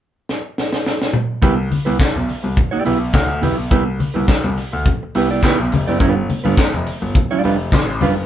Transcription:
0.29 snare
0.58 snare
0.73 snare
0.86 snare
1.02 snare
1.13 mid tom
1.42 grand piano C2, clean electric guitar B3 E4 G4 B4, kick, closed hi-hat, muted conga
1.57 muted clean electric guitar stroke
1.70 muted clean electric guitar stroke, open hi-hat, muted conga, high conga
1.85 grand piano C2, clean electric guitar B3 E4 G4 B4, high conga
2.00 kick, snare, clap, closed hi-hat, muted conga
2.15 grand piano B1, muted clean electric guitar stroke, low conga
2.29 open hi-hat, muted conga
2.43 grand piano C2, muted clean electric guitar stroke
2.57 muted clean electric guitar stroke, kick, closed hi-hat, muted conga, low conga
2.71 clean electric guitar B3 E4 G4 D5
2.85 grand piano B1, clean electric guitar B3 E4 G4 B4, open hi-hat, muted conga
3.01 muted clean electric guitar stroke
3.13 grand piano D2, muted clean electric guitar stroke, kick, snare, clap, closed hi-hat, high conga
3.29 muted clean electric guitar stroke
3.42 grand piano B1, clean electric guitar B3 E4 G4 B4, open hi-hat, high conga, low conga
3.58 muted clean electric guitar stroke
3.71 grand piano C2, clean electric guitar B3 E4 G4 B4, kick, closed hi-hat, muted conga
3.86 muted clean electric guitar stroke
3.99 muted clean electric guitar stroke, open hi-hat, muted conga, high conga
4.14 grand piano C2, clean electric guitar B3 E4 G4 B4, high conga
4.28 muted clean electric guitar stroke, kick, snare, clap, closed hi-hat, muted conga
4.44 grand piano C2, muted clean electric guitar stroke, low conga
4.57 open hi-hat, muted conga
4.72 grand piano D2, muted clean electric guitar stroke
4.85 muted clean electric guitar stroke, kick, closed hi-hat, low conga
5.03 muted clean electric guitar stroke
5.15 grand piano C2, clean electric guitar B3 E4 G4 B4, open hi-hat
5.31 clean electric guitar B3 E4 G4 D5
5.42 clean electric guitar B3 E4 G4 B4, kick, snare, clap, closed hi-hat, high conga
5.59 grand piano B1, muted clean electric guitar stroke
5.72 grand piano F1, muted clean electric guitar stroke, open hi-hat, muted conga, high conga, low conga
5.87 grand piano F#1, clean electric guitar B3 E4 G4 D5
6.00 grand piano G1, clean electric guitar G3 D4 F4 B4, kick, closed hi-hat, muted conga
6.17 muted clean electric guitar stroke
6.29 muted clean electric guitar stroke, open hi-hat, high conga
6.44 grand piano G1, clean electric guitar G3 D4 F4 B4, high conga
6.57 muted clean electric guitar stroke, kick, snare, clap, closed hi-hat
6.74 grand piano F1, muted clean electric guitar stroke, low conga
6.87 open hi-hat, muted conga
7.02 grand piano G1, muted clean electric guitar stroke
7.15 muted clean electric guitar stroke, kick, closed hi-hat, low conga
7.31 clean electric guitar G3 D4 F4 D5
7.44 grand piano F1, clean electric guitar G3 D4 F4 B4, open hi-hat
7.72 grand piano A1, muted clean electric guitar stroke, kick, snare, clap, closed hi-hat, high conga
7.88 muted clean electric guitar stroke
8.01 grand piano F#1, clean electric guitar G3 D4 F4 B4, open hi-hat, muted conga, high conga, low conga
8.17 muted clean electric guitar stroke

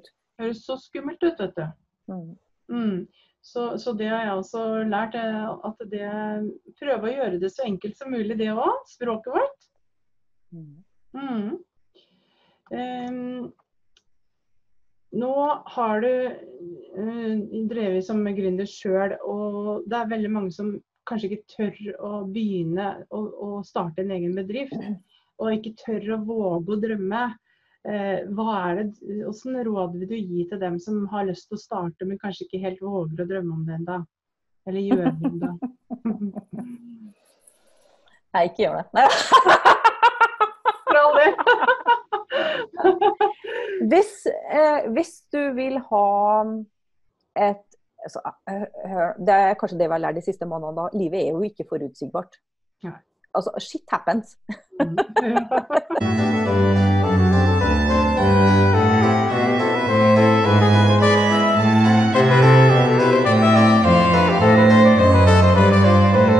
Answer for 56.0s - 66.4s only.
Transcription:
Already playing: harpsichord A2, cello A2, violin E5
56.04 trumpet F#4
56.18 harpsichord B3 D4, trumpet G4
56.33 trumpet A4
56.46 harpsichord G2, cello G2, trumpet B4, violin D5
56.74 harpsichord B3 D4, trumpet G4
57.03 harpsichord F#2, cello F#2, trumpet A4, violin A5
57.18 trumpet F#4
57.31 harpsichord C4 D4, trumpet G4
57.47 trumpet A4
57.61 harpsichord D2, cello D2, trumpet B4
57.89 harpsichord C4 D4, trumpet C5
58.17 cello G2, harpsichord G2, trumpet B4, violin G5
58.47 harpsichord B3 D4 G4
58.74 cello A2, harpsichord A2, trumpet A4, violin F#5
59.02 harpsichord C4 E4, trumpet G4
59.31 harpsichord B2, cello B2, trumpet F#4, violin E5
59.47 trumpet G4
59.59 harpsichord C4 E4, trumpet A4
59.76 trumpet B4
59.88 harpsichord A2, cello A2, trumpet C5
60.16 harpsichord C4 E4, trumpet A4
60.44 harpsichord G#2, cello G#2, trumpet B4, violin G#5
60.61 trumpet G#4
60.73 harpsichord B3 E4, trumpet B4
60.89 trumpet C5
61.01 harpsichord G#3, cello G#3, trumpet D5, violin B5
61.29 harpsichord B3 E4, trumpet E5
61.56 harpsichord A2, cello A2, violin A5
61.84 harpsichord C4 E4 A4, violin F#5
62.13 cello C3, harpsichord C3, trumpet C5, violin E5
62.30 trumpet B4
62.42 harpsichord C4 E4 G4, trumpet A4
62.70 harpsichord B2, cello B2, trumpet G4
62.86 trumpet A4
62.99 harpsichord C4 E4 G4, trumpet B4
63.13 trumpet C5
63.25 cello A2, harpsichord A2, trumpet D5, violin G5
63.42 trumpet E5
63.56 harpsichord C4 E4 A4, trumpet D5
63.84 cello F2, harpsichord F2, trumpet C5, violin F5
64.13 harpsichord A3 D4 A4, trumpet B4
64.29 trumpet G4
64.41 cello A2, harpsichord A2, trumpet A4, violin C5
64.57 trumpet B4
64.70 harpsichord A3 D4 A4, trumpet C5
64.85 trumpet D5
64.98 harpsichord F#2, cello F#2, trumpet C5, violin D#5
65.13 trumpet B4
65.27 harpsichord A3 D#4 F#4, trumpet A4
65.43 trumpet C5
65.55 harpsichord G2, cello G2, trumpet B4, violin D5
65.72 trumpet D5
65.84 harpsichord D4 F4, trumpet C5
66.13 harpsichord A2, cello A2, trumpet B4, violin C5
66.28 trumpet A4

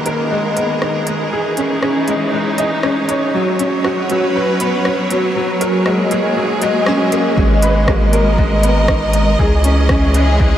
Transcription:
Already playing: string section D#3 F#4 G#4 A#4, upright piano G#3 A#3 B4
0.06 upright piano A#4, closed hi-hat
0.31 upright piano G#3
0.56 upright piano B3, closed hi-hat
0.82 upright piano D#4, cross-stick
1.07 upright piano G#3, closed hi-hat
1.31 string section E3, upright piano G#4
1.45 string section D#4
1.57 upright piano C#4, closed hi-hat
1.82 upright piano C#4, cross-stick
2.08 upright piano G#3, closed hi-hat
2.22 string section C#5
2.33 upright piano G#3
2.58 upright piano D#5, closed hi-hat
2.83 upright piano C#4, cross-stick
3.09 upright piano C#5, closed hi-hat
3.34 string section F#3, upright piano F#3
3.59 upright piano C#4, closed hi-hat
3.66 string section C#4
3.82 upright piano F#4, string section B4, cross-stick
4.10 upright piano F#3, closed hi-hat
4.36 upright piano B4
4.60 upright piano B3, closed hi-hat
4.85 upright piano B3, cross-stick
5.11 upright piano F#3, closed hi-hat
5.36 upright piano F#3
5.52 string section A#3 G#4
5.61 upright piano A#4, closed hi-hat
5.73 mid tom
5.86 upright piano G#3, cross-stick
6.11 upright piano G#4, closed hi-hat
6.37 upright piano F#3
6.62 upright piano G#3, closed hi-hat
6.86 upright piano C#4, cross-stick
7.12 upright piano A#3, closed hi-hat
7.37 analog synth bass G#1, string section G#3, upright piano G#3, kick
7.57 string section D#5
7.62 upright piano B4, closed hi-hat
7.88 upright piano A#3, kick, cross-stick
8.12 string section A#4, upright piano A#4, closed hi-hat
8.38 upright piano G#3, kick
8.63 upright piano B3, closed hi-hat
8.88 upright piano D#4, kick, cross-stick
9.13 upright piano G#3, closed hi-hat
9.39 analog synth bass C#2, string section E3, upright piano G#4, kick
9.45 string section C#4
9.64 upright piano C#4, closed hi-hat
9.82 string section G#4
9.89 upright piano C#4, kick, cross-stick
10.14 upright piano G#3, closed hi-hat
10.40 upright piano G#3, kick

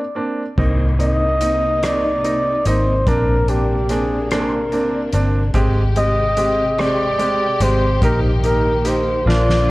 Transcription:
Already playing: flugelhorn D5
0.15 upright piano A#3 C4 D4
0.58 fingered electric bass C2, string section C3 A#3 D#4, upright piano A#3 C4 D#4, kick, crash
0.98 upright piano A#3 C4 D#4, flugelhorn D#5, closed hi-hat
1.41 upright piano A#3 C4 D#4, closed hi-hat
1.83 upright piano A#3 C4 D#4, flugelhorn D5, cross-stick, closed hi-hat
2.24 upright piano A#3 C4 D#4, closed hi-hat
2.65 fingered electric bass G#1, upright piano A#3 C4 D#4, flugelhorn C5, closed hi-hat
3.07 fingered electric bass A#1, string section C3 A#3 D4, upright piano A#3 C4 D4, flugelhorn A#4, kick, closed hi-hat
3.48 upright piano A#3 C4 D4, flugelhorn G4, closed hi-hat
3.89 upright piano A#3 C4 D4, flugelhorn G#4, cross-stick, closed hi-hat
4.31 upright piano A#3 C4 D4, flugelhorn A#4, cross-stick, closed hi-hat
4.72 upright piano A#3 C4 D4, closed hi-hat
5.12 fingered electric bass G1, upright piano A#3 C4 D4, closed hi-hat
5.54 fingered electric bass G#1, string section C3 G#3 G4, upright piano G#3 C4 G4, kick, closed hi-hat
5.96 upright piano G#3 C4 G4, flugelhorn D#5, closed hi-hat
6.37 upright piano G#3 C4 G4, closed hi-hat
6.78 upright piano G#3 C4 G4, flugelhorn D5, cross-stick, closed hi-hat
7.19 upright piano G#3 C4 G4, closed hi-hat
7.60 fingered electric bass G#1, upright piano G#3 C4 G4, flugelhorn C5, closed hi-hat
8.02 fingered electric bass A#1, string section D#3 A#3, upright piano A#3 D#4 G4, flugelhorn A#4, kick, closed hi-hat
8.43 upright piano A#3 D#4 G4, flugelhorn A#4, closed hi-hat
8.85 upright piano A#3 D#4 G4, flugelhorn C5, cross-stick, closed hi-hat
9.26 fingered electric bass A#1, string section D3 F4, upright piano A#3 D4 F4, flugelhorn D5, snare
9.49 snare

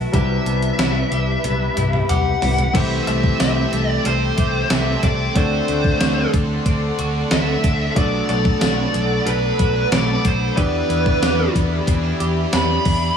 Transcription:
Already playing: clean electric guitar E3 A3 E4 F#4, ambient pad F#4 B4 E5 A5
0.12 fingered electric bass C2, grand piano C3 G3 E4 B4, clean electric guitar G3 G4, ambient pad G4 B4 B5, lead electric guitar E5, kick, closed hi-hat
0.46 fingered electric bass C2, clean electric guitar B3, closed hi-hat
0.62 closed hi-hat
0.78 fingered electric bass C2, clean electric guitar E4, snare, closed hi-hat, tambourine
1.11 fingered electric bass C2, clean electric guitar G4, closed hi-hat
1.44 fingered electric bass C2, clean electric guitar B3, closed hi-hat, high tom
1.76 fingered electric bass C2, clean electric guitar E4, closed hi-hat, mid tom
1.93 mid tom
2.09 fingered electric bass C2, clean electric guitar G4, lead electric guitar F#5, closed hi-hat, mid tom
2.42 fingered electric bass C2, clean electric guitar E4, floor tom, open hi-hat
2.58 closed hi-hat, floor tom
2.73 fingered electric bass C2, distorted electric guitar C3 G3 C4, clean electric guitar E3 G4, grand piano A3 C4 E4 G4 C5, ambient pad A4 E5 G5 C6, lead electric guitar E5, kick, closed hi-hat, crash
3.07 fingered electric bass C2, distorted electric guitar G3 C4, clean electric guitar A3, lead electric guitar E5, closed hi-hat
3.24 kick
3.40 fingered electric bass C2, clean electric guitar G4, lead electric guitar E5, snare, closed hi-hat, tambourine
3.72 fingered electric bass C2, clean electric guitar A3, closed hi-hat
3.92 lead electric guitar D5
4.03 fingered electric bass C2, distorted electric guitar C3, clean electric guitar C4, lead electric guitar C5, closed hi-hat
4.07 distorted electric guitar G3 C4
4.37 fingered electric bass C2, clean electric guitar G4, kick, closed hi-hat
4.70 fingered electric bass C2, clean electric guitar A3, lead electric guitar E5, snare, closed hi-hat, tambourine
5.02 fingered electric bass C2, clean electric guitar C4, lead electric guitar D5, kick, closed hi-hat
5.34 fingered electric bass D2, distorted electric guitar D3 A3 D4, clean electric guitar A3 F#4, grand piano C4 D4 F#4 A4 D5, lead electric guitar C5, ambient pad D5 F#5, kick, closed hi-hat
5.68 fingered electric bass D2, clean electric guitar A3, distorted electric guitar A3 D4, closed hi-hat
5.84 kick
6.00 fingered electric bass D2, clean electric guitar F#4, snare, closed hi-hat, tambourine
6.34 fingered electric bass D2, clean electric guitar A3, kick, closed hi-hat
6.64 fingered electric bass D2, distorted electric guitar D3, clean electric guitar C4, kick, closed hi-hat
6.68 distorted electric guitar A3 D4
6.99 fingered electric bass D2, clean electric guitar F#4, closed hi-hat
7.31 fingered electric bass D2, clean electric guitar A3, lead electric guitar E5, snare, closed hi-hat, tambourine
7.63 fingered electric bass D2, clean electric guitar C4, kick, closed hi-hat
7.95 fingered electric bass B1, grand piano B2 D4 F#4 A4 D5, distorted electric guitar B2 F#3, clean electric guitar A3 F#4, ambient pad D5 B5, lead electric guitar D5, kick, closed hi-hat
7.99 distorted electric guitar B3
8.28 fingered electric bass B1, distorted electric guitar F#3 B3, clean electric guitar A3, lead electric guitar D5, closed hi-hat
8.45 kick
8.61 fingered electric bass B1, clean electric guitar F#4, lead electric guitar D5, snare, closed hi-hat, tambourine
8.94 fingered electric bass B1, clean electric guitar A3, closed hi-hat
9.25 fingered electric bass B1, distorted electric guitar B2, clean electric guitar D4, lead electric guitar B4, closed hi-hat
9.29 distorted electric guitar F#3
9.59 fingered electric bass B1, clean electric guitar F#4, kick, closed hi-hat
9.92 fingered electric bass B1, clean electric guitar A3, lead electric guitar D5, snare, closed hi-hat, tambourine
10.24 fingered electric bass B1, clean electric guitar D4, lead electric guitar C5, kick, closed hi-hat
10.56 fingered electric bass E2, distorted electric guitar E3 B3 E4, clean electric guitar E3 G4, grand piano B3 D4 E4 G4 D5, ambient pad G4 E5, lead electric guitar B4, kick, closed hi-hat
10.89 fingered electric bass E2, clean electric guitar B3, distorted electric guitar B3 E4, closed hi-hat
11.06 kick
11.22 fingered electric bass E2, clean electric guitar G4, snare, closed hi-hat, tambourine
11.55 fingered electric bass E2, clean electric guitar B3, kick, closed hi-hat
11.85 fingered electric bass E2, distorted electric guitar E3, clean electric guitar C4, kick, closed hi-hat
11.90 distorted electric guitar B3 E4
12.03 clean electric guitar D4
12.20 fingered electric bass E2, clean electric guitar G4, closed hi-hat
12.53 fingered electric bass E2, clean electric guitar B3, lead electric guitar B5, snare, closed hi-hat, tambourine
12.85 fingered electric bass E2, clean electric guitar D4, kick, open hi-hat

